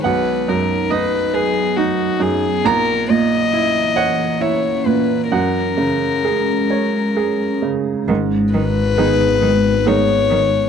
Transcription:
<<
  \new Staff \with { instrumentName = "Violin" } { \time 3/4 \key gis \minor \tempo 4 = 68 b'8 ais'8 b'8 gis'8 fis'8 gis'8 | ais'8 dis''4. cis''8 b'8 | ais'2~ ais'8 r8 | r8 b'4. cis''4 | }
  \new Staff \with { instrumentName = "Upright piano" } { \time 3/4 \key gis \minor << { fis''4 dis''2 | ais''4. fis''8 e''4 | fis''2~ fis''8 r8 | r2. | } \\ { b,,8 fis,8 dis'8 b'8 dis'8 fis,8 | ais,,8 ais,8 e'8 cis''8 e'8 ais,8 | fis,8 cis8 gis'8 cis''8 gis'8 cis8 | gis,4 <b dis' gis'>4 <b dis' gis'>4 | } >> }
  \new Staff \with { instrumentName = "Ambient pad" } { \time 3/4 \key gis \minor << { <b dis'>2. | <cis' ais''>2.~ | <cis' ais''>2. | <dis' b'>2. | } \\ { fis2. | e2. | gis2. | gis2. | } >> }
  \new Staff \with { instrumentName = "Cello" } { \clef bass \time 3/4 \key gis \minor r2. | r2. | r2. | dis8 dis8 dis8 dis8 dis8 dis8 | }
  \new Staff \with { instrumentName = "Double bass" } { \clef bass \time 3/4 \key gis \minor r2. | r2. | r2. | gis,,2. | }
>>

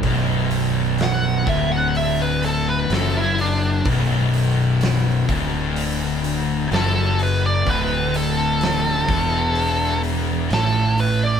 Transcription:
<<
  \new Staff \with { instrumentName = "Lead electric guitar" } { \time 4/4 \key b \minor \tempo 4 = 63 r4 fis''8 e''16 fis''16 e''16 b'16 a'16 b'16 a'16 e'16 d'8 | r2. a'8 b'16 d''16 | b'8 a'2 r8 a'8 b'16 d''16 | }
  \new Staff \with { instrumentName = "Distorted electric guitar" } { \clef bass \time 4/4 \key b \minor b,,4. d,4. fis,4 | b,,4. d,4. fis,4 | d,4. e,4. a,4 | }
  \new Staff \with { instrumentName = "Distorted electric guitar" } { \clef bass \time 4/4 \key b \minor b,,4. d,4. fis,4 | b,,4. d,4. fis,4 | d,4. e,4. a,4 | }
  \new Staff \with { instrumentName = "Distorted electric guitar" } { \clef bass \time 4/4 \key b \minor b,,4. d,4. fis,4 | b,,4. d,4. fis,4 | d,4. e,4. a,4 | }
  \new Staff \with { instrumentName = "Fingered electric bass" } { \clef bass \time 4/4 \key b \minor b,,,4. d,,4. fis,,4 | b,,,4. d,,4. fis,,4 | d,,4. e,,4. a,,4 | }
  \new DrumStaff \with { instrumentName = "Drums" } \drummode { \time 4/4 <hho bd>8 hho8 <hho sn>8 <hho bd>8 hho8 hho8 <hho sn>8 hho8 | <hho bd>8 hho8 <hho sn>8 <hho bd>8 hho8 hho8 <hho sn>8 hho8 | <hho bd>8 hho8 <hho sn>8 <hho bd>8 hho8 hho8 <hho sn>8 hho8 | }
>>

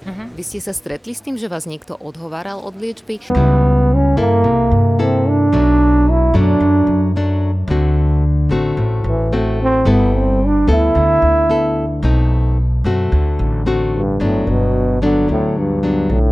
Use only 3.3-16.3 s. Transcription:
<<
  \new Staff \with { instrumentName = "Nylon-string guitar" } { \time 4/4 \key d \mixolydian \tempo 4 = 111 << { <g b e'>4. <ais e' a'>4. <ais e' a'>4 | <fis a d'>4. <fis a d'>4. <fis a d'>8 r8 | <a c' fis'>4 r8 <a c' fis'>4. <a c' fis'>4 | <b e' a'>4 r8 <b e' a'>4. <b e' a'>8 r8 |
<a c' dis'>4 r8 <a c' fis'>4. <a c' fis'>8 r8 | \key g \major <fis b d'>4. <fis b d'>4. <fis b d'>8 r8 | } \\ { cis2 c2 | b,2 fis,2 | d2 a,2 | g2 d2 |
b,2 d2 | g,2 d2 | } >> }
  \new Staff \with { instrumentName = "Trombone" } { \time 4/4 \key d \mixolydian b4 cis'8 ais4. c'8 d'8~ | d'4 e'8 d'4. r4 | r2 r8 e8 a8 c'8 | b8 c'8 d'8 e'2~ e'8 |
r2. r8 g,8 | \key g \major a,8 b,4 d8 a,8 g,4 a,8 | }
  \new Staff \with { instrumentName = "Upright bass" } { \clef bass \time 4/4 \key d \mixolydian cis,4. g,8 c,8 g,4. | b,,4. fis,8 fis,8 fis,4. | d,4. a,,8 a,,8 a,,4. | g,,4. d,8 d,8 d,4. |
b,,4. fis,8 d,8 a,,4. | \key g \major g,,8 g,,4. d,4. b,,8 | }
>>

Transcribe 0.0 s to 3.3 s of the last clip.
Uh-huh. Vy ste sa stretli s tým, že vás niekto odhováral od liečby?